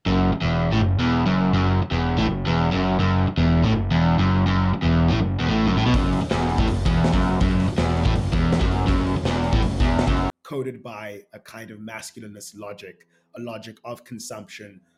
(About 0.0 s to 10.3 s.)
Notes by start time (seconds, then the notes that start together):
0.06 F#1 F#2
0.33 muted overdriven electric guitar stroke, muted picked electric bass stroke
0.42 E1 E2
0.72 A1 A2
0.80 F#1 F#2
0.98 E1 E2
1.26 F#1 F#2
1.53 F#1 F#2
1.82 muted picked electric bass stroke, muted overdriven electric guitar stroke
1.91 E1 E2
2.17 A1 A2
2.27 F#1 F#2
2.46 E1 E2
2.72 F#1 F#2
2.99 F#1 F#2
3.28 muted overdriven electric guitar stroke, muted picked electric bass stroke
3.37 E1 E2
3.64 A1 A2
3.73 F#1 F#2
3.91 E1 E2
4.18 F#1 F#2
4.46 F#1 F#2
4.74 muted overdriven electric guitar stroke, muted picked electric bass stroke
4.82 E1 E2
5.10 A1 A2
5.20 F#1 F#2
5.40 E1 E2
5.48 A1 A2
5.66 F#1 F#2
5.76 A1 A2
5.86 B1 B2
5.94 F#1 F#2, kick, open hi-hat
6.13 open hi-hat
6.22 muted picked electric bass stroke, muted overdriven electric guitar stroke
6.31 E1 E2, snare, open hi-hat
6.49 open hi-hat
6.58 A1 A2, kick
6.67 F#1 F#2, open hi-hat
6.86 E1 E2, kick, open hi-hat
7.04 snare, open hi-hat
7.13 F#1 F#2, kick
7.22 open hi-hat
7.41 F#1 F#2, kick, open hi-hat
7.60 open hi-hat
7.69 muted overdriven electric guitar stroke, muted picked electric bass stroke
7.78 E1 E2, snare, open hi-hat
7.97 open hi-hat
8.04 A1 A2, kick
8.15 F#1 F#2, open hi-hat
8.33 E1 E2, kick, open hi-hat
8.52 snare, open hi-hat
8.60 F#1 F#2, kick
8.71 open hi-hat
8.87 F#1 F#2, kick, open hi-hat
9.07 open hi-hat
9.16 muted picked electric bass stroke, muted overdriven electric guitar stroke
9.23 E1 E2, snare, open hi-hat
9.43 open hi-hat
9.53 A1 A2, kick
9.61 F#1 F#2, open hi-hat
9.80 E1 E2, kick, open hi-hat
9.99 snare, open hi-hat
10.07 F#1 F#2, kick
10.17 open hi-hat